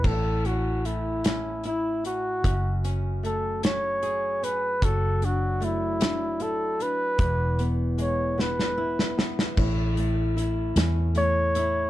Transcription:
<<
  \new Staff \with { instrumentName = "Flugelhorn" } { \time 6/8 \key a \major \tempo 4. = 50 a'8 fis'8 e'4 e'8 fis'8~ | fis'8 r8 a'8 cis''4 b'8 | a'8 fis'8 e'4 a'8 b'8~ | b'8 r8 cis''8 b'4 r8 |
r2 cis''4 | }
  \new Staff \with { instrumentName = "Nylon-string guitar" } { \time 6/8 \key a \major a,8 cis'8 a8 cis'8 e'8 cis'8 | fis,8 cis'8 a8 cis'8 gis'8 cis'8 | fis8 d'8 a8 d'8 e'8 d'8 | e,8 b8 gis8 b8 e'8 b8 |
<a, e'>8 a8 e'8 cis'8 a8 e'8 | }
  \new Staff \with { instrumentName = "Fingered electric bass" } { \clef bass \time 6/8 \key a \major a,,2. | fis,,2. | fis,,2. | e,,2. |
a,,4. e,4. | }
  \new DrumStaff \with { instrumentName = "Drums" } \drummode { \time 6/8 <cymc bd>8 hh8 hh8 <hh sn>8 hh8 hh8 | <hh bd>8 hh8 hh8 <hh sn>8 hh8 hh8 | <hh bd>8 hh8 hh8 <hh sn>8 hh8 hh8 | <hh bd>8 hh8 hh8 sn16 sn8 sn16 sn16 sn16 |
<cymc bd>8 hh8 hh8 <hh sn>8 hh8 hh8 | }
>>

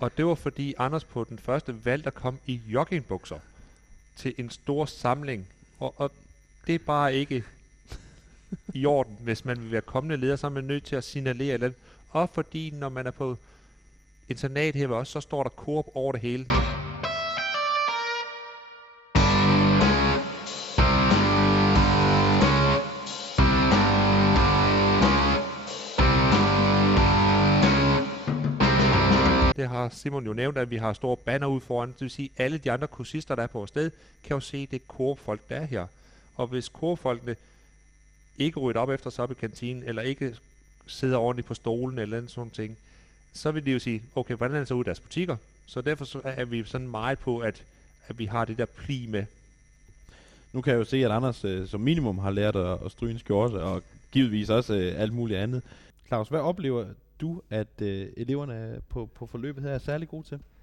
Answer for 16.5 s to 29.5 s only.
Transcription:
<<
  \new Staff \with { instrumentName = "Lead electric guitar" } { \time 4/4 \key c \major \tempo 4 = 92 r8. e''8 g''16 d''8 bes'8 r4. | r1 | r1 | r1 |
r1 | }
  \new Staff \with { instrumentName = "Distorted electric guitar" } { \clef bass \time 4/4 \key c \major r1 | <g, d g>4 <cis aes cis'>8 r4 <c g c'>8 <g, d g>4 | <g, d g>4 <cis aes cis'>8 r4 <c g c'>8 <g, d g>4 | <g, d g>4 <cis aes cis'>8 r4 <c g c'>8 <g, d g>4 |
<g, d g>4 <cis aes cis'>8 r4 <c g c'>8 <c g c'>4 | }
  \new Staff \with { instrumentName = "Picked electric bass" } { \clef bass \time 4/4 \key c \major r1 | g,,4 cis,8 r4 c,8 g,,4 | g,,4 cis,8 r4 c,8 g,,4 | g,,4 cis,8 r4 c,8 g,,4 |
g,,4 cis,8 r4 c,8 c,4 | }
  \new DrumStaff \with { instrumentName = "Drums" } \drummode { \time 4/4 <cymc bd>4 r4 r4 r4 | <cymc bd>4 <hho sn>4 hho8 bd8 <hho sn>4 | <hho bd>4 <hho sn>4 hho8 bd8 <hho sn>4 | <hho bd>4 <hho sn>4 hho8 bd8 <hho sn>4 |
<hho bd>4 <hho sn>4 tommh16 tommh16 sn16 sn16 toml16 sn16 tomfh16 bd16 | }
>>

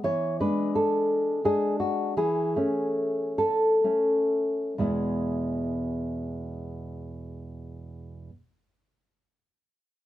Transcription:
\new Staff \with { instrumentName = "Nylon-string guitar" } { \time 6/8 \key e \major \tempo 4. = 45 << { cis''8 b'8 a'4 gis'8 fis'8 | gis'4. a'4. | <e, b, gis b e'>2.~ | <e, b, gis b e'>2. | } \\ { e8 <gis d'>4. <gis d'>4 | e8 <a cis'>4. <a cis'>4 | r2. | r2. | } >> }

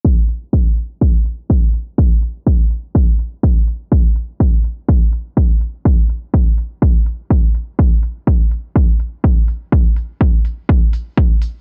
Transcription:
\new DrumStaff \with { instrumentName = "Drums" } \drummode { \time 4/4 \tempo 4 = 124 bd8 hho8 bd8 hho8 bd8 hho8 bd8 hho8 | bd8 hho8 bd8 hho8 bd8 hho8 bd8 hho8 | bd8 hho8 bd8 hho8 bd8 hho8 bd8 hho8 | bd8 hho8 bd8 hho8 bd8 hho8 bd8 hho8 |
bd8 hho8 bd8 hho8 bd8 hho8 bd8 hho8 | bd8 hho8 bd8 hho8 bd8 hho8 bd8 hho8 | }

